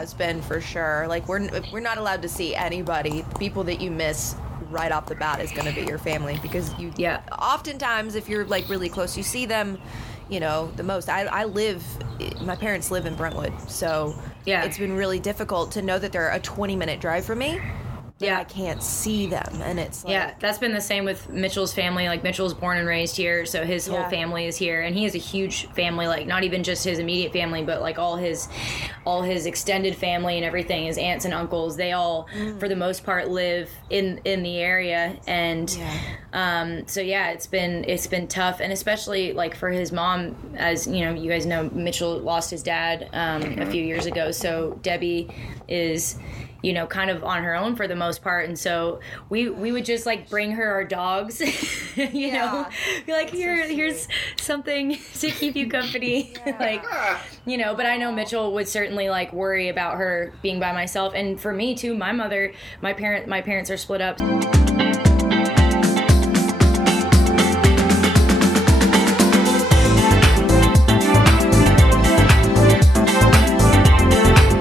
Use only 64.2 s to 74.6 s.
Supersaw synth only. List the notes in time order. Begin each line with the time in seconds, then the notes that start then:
69.71 C4 C5
69.97 A3 A4
70.49 C4 C5
71.01 D4 D5
71.27 E4 E5
71.52 D4 D5
71.78 C4 C5
72.04 E4 E5
72.56 D4 D5
73.07 C4 C5
73.33 E4 E5
73.59 D4 D5
73.85 C4 C5
74.11 A3 A4